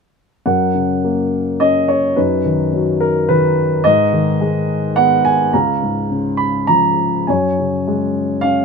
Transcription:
0.46 2.13 F#2 soft
0.46 1.58 A#4 soft
0.46 1.57 F#5 medium
0.75 1.86 C#3 soft
1.04 2.14 A#3 soft
1.60 2.16 C#4 soft
1.60 1.90 D#5 medium
1.88 2.15 C#5 medium
2.16 3.81 F#2 soft
2.16 2.97 D#4 soft
2.16 2.69 B4 medium
2.45 3.28 D#3 soft
2.73 3.82 F#3 soft
3.00 3.27 A#4 medium
3.29 3.83 D#3 soft
3.29 3.68 B4 medium
3.84 5.50 G#2 medium
3.84 4.93 B4 soft
3.84 5.00 D#5 medium
4.13 5.22 D#3 soft
4.41 5.51 G#3 soft
4.96 5.52 B3 soft
4.96 5.26 F#5 medium
5.25 5.54 G#5 medium
5.53 7.24 C#2 soft
5.53 6.37 F5 soft
5.53 6.07 A#5 medium
5.82 6.95 G#2 soft
6.11 7.24 C#3 soft
6.37 6.66 B5 medium
6.67 7.26 F3 soft
6.67 7.09 A#5 medium
7.27 8.64 F#2 soft
7.27 8.40 C#5 soft
7.27 8.39 G#5 medium
7.59 8.64 C#3 soft
7.88 8.64 G#3 soft
8.41 8.64 C#4 soft
8.41 8.64 F5 medium

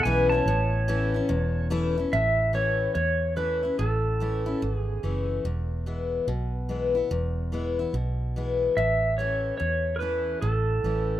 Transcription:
0.00 0.44 B2 loud
0.00 0.29 G#5 loud
0.05 0.41 B1 medium
0.05 0.31 E3 medium
0.05 0.31 G#3 medium
0.05 0.32 C#4 medium
0.05 0.31 E4 medium
0.05 0.31 B4 medium
0.29 0.47 E4 medium
0.29 1.67 C#5 medium
0.29 1.66 A5 loud
0.34 0.48 C#4 soft
0.46 1.21 A1 medium
0.46 1.27 A2 medium
0.88 1.14 E3 medium
0.88 1.14 A3 medium
0.88 1.14 C#4 medium
0.88 1.13 E4 medium
1.14 1.30 C#4 medium
1.14 1.29 E4 medium
1.29 2.04 E1 medium
1.29 2.09 E2 medium
1.70 1.96 E3 medium
1.70 1.97 A3 medium
1.70 1.97 C#4 medium
1.70 1.96 E4 medium
1.97 2.13 C#4 soft
1.97 2.12 E4 medium
2.13 2.87 A1 medium
2.13 2.93 A2 medium
2.13 2.56 E5 medium
2.53 2.94 E3 soft
2.53 2.94 A3 medium
2.53 2.95 C#4 soft
2.53 2.95 E4 soft
2.53 2.93 C#5 medium
2.95 3.76 E2 medium
2.95 3.70 E2 medium
2.95 3.34 C#5 medium
3.36 3.62 E3 soft
3.36 3.63 A3 medium
3.36 3.63 C#4 medium
3.36 3.62 E4 soft
3.36 3.76 B4 medium
3.63 3.79 C#4 soft
3.63 3.78 E4 soft
3.79 4.53 A1 medium
3.79 4.59 A2 medium
3.79 4.74 A4 medium
4.20 4.46 E3 soft
4.20 4.46 A3 medium
4.20 4.46 C#4 medium
4.20 4.45 E4 medium
4.46 4.62 C#4 soft
4.46 4.61 E4 medium
4.62 4.98 G#1 medium
4.62 5.42 E2 medium
4.74 5.26 G#4 medium
5.03 5.39 F#1 medium
5.03 5.43 E3 soft
5.03 5.44 A3 soft
5.03 5.44 C#4 medium
5.03 5.44 E4 medium
5.44 6.19 E1 medium
5.44 6.25 E2 medium
5.86 6.26 E3 soft
5.86 6.27 G#3 soft
5.86 6.27 B3 medium
5.86 6.27 E4 medium
6.27 7.02 B1 medium
6.27 7.08 B2 medium
6.69 6.95 E3 soft
6.69 6.95 G#3 soft
6.69 6.95 B3 soft
6.69 6.93 E4 soft
6.95 7.11 B3 soft
6.95 7.10 E4 medium
7.11 7.85 E1 medium
7.11 7.91 E2 medium
7.52 7.78 E3 soft
7.52 7.78 G#3 medium
7.52 7.78 B3 medium
7.52 7.78 E4 medium
7.79 7.95 B3 soft
7.79 7.94 E4 medium
7.93 8.68 B1 medium
7.93 8.74 B2 medium
8.36 8.76 E3 soft
8.36 8.76 G#3 soft
8.36 8.77 B3 medium
8.36 8.77 E4 medium
8.77 9.51 A1 medium
8.77 9.57 A2 medium
8.77 9.20 E5 medium
9.18 9.59 E3 soft
9.18 9.59 A3 soft
9.18 9.59 C#4 medium
9.18 9.59 E4 medium
9.18 9.56 C#5 medium
9.58 10.40 E2 medium
9.58 10.35 E2 medium
9.58 9.96 C#5 medium
9.96 9.99 A#4 medium
9.96 10.41 B4 medium
10.00 10.41 E3 soft
10.00 10.41 A3 soft
10.00 10.42 C#4 medium
10.00 10.42 E4 soft
10.41 10.80 A1 medium
10.41 11.20 A2 medium
10.41 11.20 A4 medium
10.84 11.19 A1 medium
10.84 11.20 E3 soft
10.84 11.20 A3 soft
10.84 11.20 C#4 medium
10.84 11.20 E4 medium

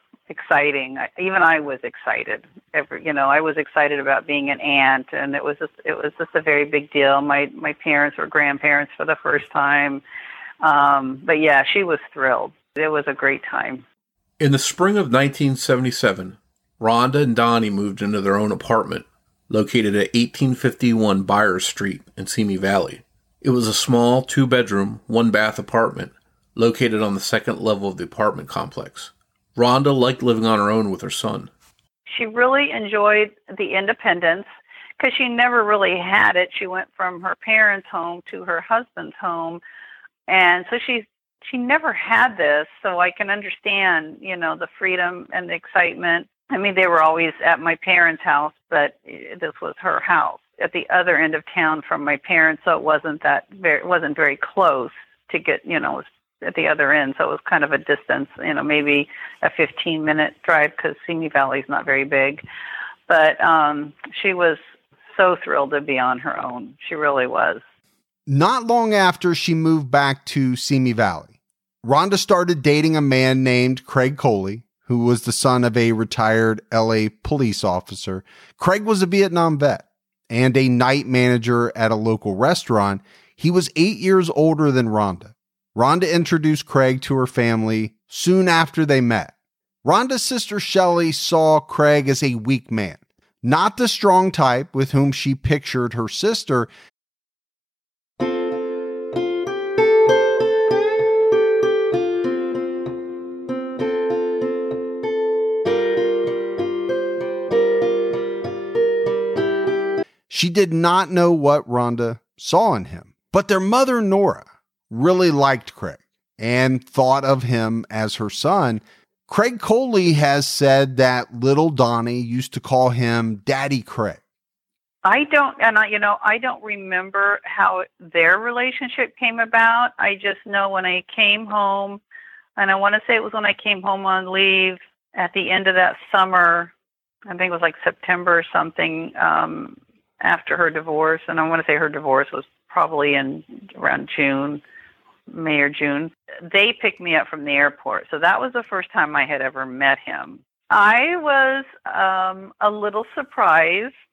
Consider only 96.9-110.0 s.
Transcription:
98.20 98.76 D2 medium
98.20 101.89 C4 soft
98.20 98.51 F4 soft
98.20 99.77 A4 soft
98.52 99.15 F4 soft
99.13 99.69 D2 medium
99.13 99.46 F4 medium
99.47 100.39 G4 medium
99.78 100.08 A4 medium
100.07 100.62 D2 medium
100.07 100.39 C5 medium
100.40 100.69 A4 medium
100.71 100.91 G#4 medium
100.91 101.94 A4 medium
100.99 101.55 D2 medium
101.32 101.61 G4 medium
101.63 101.93 G4 medium
101.92 102.48 D2 medium
101.92 103.79 F4 medium
102.24 102.54 C4 soft
102.55 103.48 C4 soft
102.86 103.42 D2 medium
103.49 103.78 C4 soft
103.79 104.34 D2 medium
103.79 104.40 C4 soft
103.79 104.09 F4 soft
103.79 105.02 A4 soft
104.10 105.61 F4 soft
104.41 105.61 C4 soft
104.71 105.27 D2 medium
105.03 105.61 A4 soft
105.65 106.20 G2 medium
105.65 106.27 G3 medium
105.65 105.96 F4 medium
105.65 106.89 A#4 medium
105.97 106.58 F4 soft
106.27 107.20 G3 medium
106.58 107.13 G2 medium
106.58 107.50 F4 medium
106.89 107.50 C5 soft
107.21 107.51 G3 soft
107.51 108.06 G2 medium
107.51 108.12 G3 medium
107.51 107.80 F4 soft
107.51 108.74 A#4 medium
107.82 108.43 F4 medium
108.13 109.05 G3 medium
108.44 108.99 G2 medium
108.44 109.32 F4 medium
108.75 109.32 A#4 soft
109.06 110.03 G3 medium
109.36 109.91 A2 medium
109.36 109.96 E4 medium
109.36 109.66 G4 medium
109.67 110.03 G4 medium
109.98 110.03 E4 soft

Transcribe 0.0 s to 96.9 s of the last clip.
exciting. Even I was excited. Every, you know, I was excited about being an aunt, and it was just it was just a very big deal. My my parents were grandparents for the first time, um, but yeah, she was thrilled. It was a great time. In the spring of 1977, Rhonda and Donnie moved into their own apartment, located at 1851 Byers Street in Simi Valley. It was a small two bedroom, one bath apartment located on the second level of the apartment complex. Rhonda liked living on her own with her son. She really enjoyed the independence because she never really had it. She went from her parents' home to her husband's home, and so she she never had this. So I can understand, you know, the freedom and the excitement. I mean, they were always at my parents' house, but eh, this was her house at the other end of town from my parents, so it wasn't that very wasn't very close to get, you know, it was at the other end, so it was kind of a distance, you know, maybe a 15 minute drive because Simi Valley is not very big. But um, she was so thrilled to be on her own. She really was. Not long after she moved back to Simi Valley, Rhonda started dating a man named Craig Coley, who was the son of a retired LA police officer. Craig was a Vietnam vet and a night manager at a local restaurant. He was eight years older than Rhonda. Rhonda introduced Craig to her family soon after they met. Rhonda's sister Shelley saw Craig as a weak man, not the strong type with whom she pictured her sister.